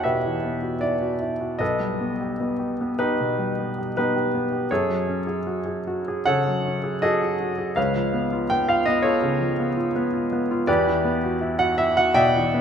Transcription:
Already playing: E2 E3 B3 E4 F#4 G4 B4 C#5 D5 E5 F#5 G5 A5
0.04 B2 G4 B4 E5
0.26 E3
0.44 B3
0.62 F#4
0.81 E4 D5
1.02 F#4
1.21 E4
1.40 F#4
1.59 B1 A4 B4 D#5
1.80 G3
2.00 B3
2.21 G4
2.40 B3
2.59 G4
2.81 B3
2.99 D#4 G4 B4
3.20 B2
3.39 G3
3.59 B3
3.78 G4
3.97 B3 D#4 G4 B4
4.16 G4
4.35 B3
4.53 G4
4.71 F#2 G#4 A4 C#5
4.90 F#3
5.07 C#4
5.27 G#4
5.47 F#4
5.66 G#4
5.87 F#4
6.08 G#4
6.25 C#3 A4 C#5 F#5
6.47 F#3
6.65 C#4
6.84 G#4
7.02 F#4 G#4 A4 D#5
7.22 G#4
7.40 F#4
7.58 G#4
7.76 C#2 B4 C#5 F5
7.96 F3
8.13 B3
8.33 F4
8.50 B3 G5
8.69 F4 F5
8.86 B3 D#5
9.02 F4 A4 C#5
9.22 C#3
9.41 F3
9.60 B3
9.77 F4
9.96 B3
10.14 F4
10.32 B3
10.51 F4
10.67 E2 G4 B4 D5
10.88 E3
11.05 B3
11.24 F#4
11.41 E4
11.59 F#4 F#5
11.78 E4 E5
11.97 F#4 F#5
12.14 B2 D5 E5 G5
12.36 E3
12.54 B3

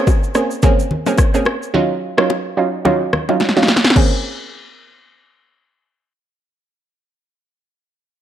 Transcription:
Already playing: A#3 C4 C#4 G#4
0.07 kick, high bongo, shaker
0.24 shaker
0.35 A#3 C4 C#4 G#4, cross-stick, shaker
0.51 shaker
0.62 A#3 C4 C#4 G#4, kick, low bongo, low conga, shaker
0.80 shaker
0.91 low conga
1.06 A#3 C4 C#4 G#4, low bongo, shaker
1.18 kick, cross-stick, high bongo, shaker
1.34 A#3 C4 C#4 G#4, shaker
1.45 cross-stick, high bongo
1.63 shaker
1.74 F#3 C#4 D#4 F4, low conga
2.17 F#3 C#4 D#4 F4, cross-stick
2.30 high bongo
2.57 F#3 C#4 D#4 F4
2.85 F#3 C#4 D#4 F4, low bongo, low conga
3.13 cross-stick, low conga
3.29 F#3 C#4 D#4 F4, low bongo
3.40 snare, high bongo
3.49 snare
3.56 F#3 C#4 D#4 F4, snare
3.63 snare
3.68 snare, high bongo
3.76 snare
3.84 snare
3.90 snare
3.95 A#3 C4 C#4 G#4, kick, crash, low conga

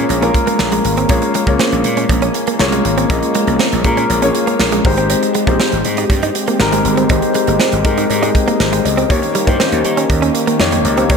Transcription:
Already playing: G#3 A#3 C#4 F4 G#4 C#5
0.09 A#1, closed hi-hat, cowbell
0.22 A#3 C#4 F4 G#4 A#4, closed hi-hat
0.34 muted clean electric guitar stroke, kick, closed hi-hat
0.47 A#3, closed hi-hat
0.59 A#1, snare, cowbell
0.72 G#3, closed hi-hat
0.85 G#1, muted clean electric guitar stroke, closed hi-hat
0.97 C4, closed hi-hat
1.09 A#1 A#3 F4 G#4 C#5, kick, closed hi-hat, cowbell
1.22 muted clean electric guitar stroke, closed hi-hat
1.34 G#3, closed hi-hat
1.47 C#2 A#3 F4 G#4 C#5, kick, closed hi-hat
1.59 C4, snare, cowbell
1.72 A#1, closed hi-hat
1.84 A#2, muted clean electric guitar stroke, closed hi-hat
1.97 C#4, closed hi-hat
2.09 A#1, kick, closed hi-hat, cowbell
2.22 C#4, closed hi-hat
2.34 muted clean electric guitar stroke, closed hi-hat
2.47 A#3, closed hi-hat
2.59 C2 A#3 F4 G#4 C#5, snare, cowbell
2.72 G#3, closed hi-hat
2.85 G#1, muted clean electric guitar stroke, closed hi-hat
2.98 C4, closed hi-hat
3.09 A#1 A#3 F4 G#4 D#5, kick, closed hi-hat, cowbell
3.23 muted clean electric guitar stroke, closed hi-hat
3.35 G#3, closed hi-hat
3.47 C2 A#3, closed hi-hat
3.59 C4, snare, cowbell
3.72 A#1, closed hi-hat
3.84 A#2 A#3 F4 G#4 A#4, muted clean electric guitar stroke, kick, closed hi-hat
3.97 C#4, closed hi-hat
4.10 A#1, closed hi-hat, cowbell
4.22 A#3 C#4 F4 G#4 C#5, closed hi-hat
4.35 muted clean electric guitar stroke, closed hi-hat
4.47 A#3, closed hi-hat
4.60 A#1, snare, cowbell
4.72 G#3, closed hi-hat
4.84 G#1 G#3 C4 D#4 G4 C5, muted clean electric guitar stroke, kick, open hi-hat
4.97 C4, closed hi-hat
5.10 closed hi-hat, cowbell
5.23 muted clean electric guitar stroke, closed hi-hat
5.34 G#3, closed hi-hat
5.47 A#1 G#3 A#3 D#4 G4 C5, kick, closed hi-hat
5.60 C4, snare, cowbell
5.72 G#1, closed hi-hat
5.85 G#2, muted clean electric guitar stroke, closed hi-hat
5.97 D#4, closed hi-hat
6.10 G2, kick, closed hi-hat, cowbell
6.23 D#4, closed hi-hat
6.35 muted clean electric guitar stroke, closed hi-hat
6.47 A#3, closed hi-hat
6.59 G#1 G#3 D#4 G4 A#4, snare, cowbell
6.72 G#3, closed hi-hat
6.85 G1, muted clean electric guitar stroke, closed hi-hat
6.97 C4, closed hi-hat
7.09 G#1 G#3 D#4 G4 C5, kick, closed hi-hat, cowbell
7.22 muted clean electric guitar stroke, closed hi-hat
7.34 G#3, closed hi-hat
7.47 G1 A#3, closed hi-hat
7.60 C4, snare, cowbell
7.72 G#1, closed hi-hat
7.84 G#2 G#3 D#4 G4 A#4, muted clean electric guitar stroke, kick, closed hi-hat
7.97 D#4, closed hi-hat
8.10 G#2, closed hi-hat, cowbell
8.22 G#3 D#4 G4 D#5, closed hi-hat
8.35 muted clean electric guitar stroke, kick, closed hi-hat
8.48 A#3, closed hi-hat
8.60 G#1 G#4 C5, snare, cowbell
8.73 G#3, closed hi-hat
8.85 C#2 C5 D#5, muted clean electric guitar stroke, closed hi-hat
8.97 C4, closed hi-hat
9.09 D#2 D#3 A#3 C#4 D#4 G4 C#5, kick, closed hi-hat, cowbell
9.22 muted clean electric guitar stroke, closed hi-hat
9.35 G3, closed hi-hat
9.47 G2 A#3 D#4 G4 C5, kick, closed hi-hat
9.60 C4, snare, cowbell
9.72 D#2, closed hi-hat
9.85 D#3, muted clean electric guitar stroke, closed hi-hat
9.97 C#4, closed hi-hat
10.10 D#2, kick, closed hi-hat, cowbell
10.22 C#4, closed hi-hat
10.35 muted clean electric guitar stroke, closed hi-hat
10.47 A#3, closed hi-hat
10.59 F2 A#3 D#4 G4 C#5, snare, cowbell
10.72 G3, closed hi-hat
10.85 C#2, muted clean electric guitar stroke, closed hi-hat
10.97 C4, closed hi-hat
11.09 D#2 C3 A#3 D#4 G4 C#5, kick, closed hi-hat, cowbell

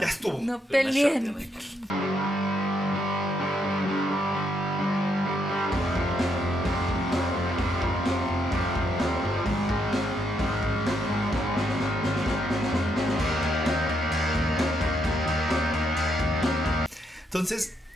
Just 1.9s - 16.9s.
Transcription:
Already playing: G3
1.99 G2 D3 G3
2.23 D3 G3
2.92 G2 D3 G3
3.39 G2 D3 G3
3.63 D3 G3
3.86 G2 D3 G3
4.09 D3 G3
4.79 G2 D3 G3
5.25 G2 D3 G3
5.49 D3 G3
5.72 F1 F2 C3 F3, kick, open hi-hat
5.95 F1 C3 F3, kick
6.18 F1, snare, open hi-hat
6.41 F1
6.65 F1 F2 C3 F3, kick, open hi-hat
6.89 kick
7.11 F1 F2 C3 F3, snare, open hi-hat
7.34 F1 C3 F3
7.58 F1 F2 C3 F3, kick, open hi-hat
7.82 F1 C3 F3, kick
8.05 F1, snare, open hi-hat
8.29 F1
8.51 F1 F2 C3 F3, kick, open hi-hat
8.75 F1, kick
8.99 D#2 F2 C3 F3, snare, open hi-hat
9.22 G1 C3 F3
9.45 G#1 G#2 D#3 G#3, kick, open hi-hat
9.69 G#1 D#3 G#3, kick
9.92 G#1, snare, open hi-hat
10.16 G#1
10.39 G#1 G#2 D#3 G#3, kick, open hi-hat
10.63 kick
10.86 G#1 G#2 D#3 G#3, snare, open hi-hat
11.10 G#1 D#3 G#3
11.33 G#1 G#2 D#3 G#3, kick, snare
11.56 G#1 D#3 G#3, snare
11.68 snare
11.79 G#1, snare
12.04 G#1, snare
12.16 snare
12.25 G#1 G#2 D#3 G#3, kick, snare
12.49 G#1, snare
12.62 snare
12.72 F2 G#2 D#3 G#3, snare
12.95 G#1 D#3 G#3, snare
13.08 snare
13.18 D#2 D#3 A#3 D#4, kick, crash
13.42 D#2 A#3 D#4, crash
13.65 D#2 D#3 A#3 D#4, snare, crash
13.88 D#2 A#3 D#4, crash
14.11 D#2, crash
14.35 D#2, kick, crash
14.57 D#2 D#3 A#3 D#4, snare, crash
14.80 D#2 A#3 D#4, kick, crash
15.04 D#2 D#3 A#3 D#4, kick, crash
15.26 D#2 A#3 D#4, crash
15.49 D#2 D#3 A#3 D#4, snare, crash
15.72 D#2 A#3 D#4, crash
15.96 D#2, crash
16.19 D#2, kick, crash
16.42 D#2 D#3 A#3 D#4, snare, crash
16.65 D#2 A#3 D#4, kick, crash

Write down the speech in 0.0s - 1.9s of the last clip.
Ya estuvo. No Una peleen.